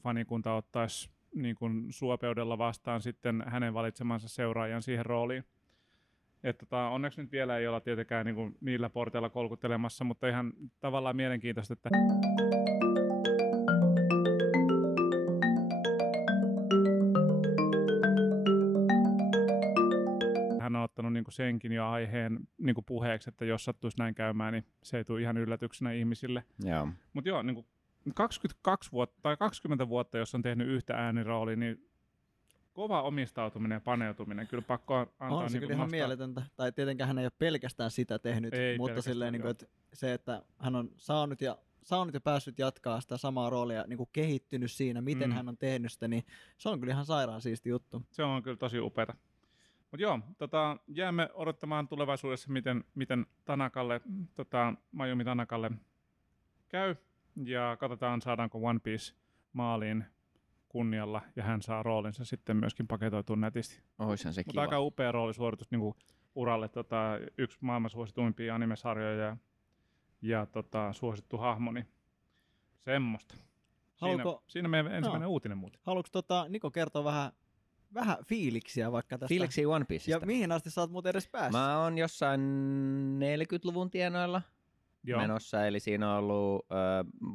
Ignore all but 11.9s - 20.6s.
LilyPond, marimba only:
\new Staff \with { instrumentName = "Marimba" } { \time 12/8 \key bes \major \tempo 4. = 138 << { d''8 r8 f''4 f''8 ees''4 c''4. f''4~ | f''8 r8 c''4 c''8 bes'4 g'4. c''4~ | c''8 r8 f''4 f''8 ees''4 r4. d''4~ | d''8 r8 bes'4 bes'8 a'4 a'4. r4 |
r4 f''4 f''8 ees''4 c''4. f''4 | } \\ { bes4 r8 bes'4 r8 f'4 r8 bes'4 r8 | f4 r8 f'4 r8 c'4 r8 f'4 r8 | bes4 r8 bes'4 r8 g4 r8 g'4 r8 | ees4 r8 ees'4 r8 g4 r8 g'4 r8 |
bes4 r8 bes'4 r8 f'4 r8 bes'4 r8 | } >> }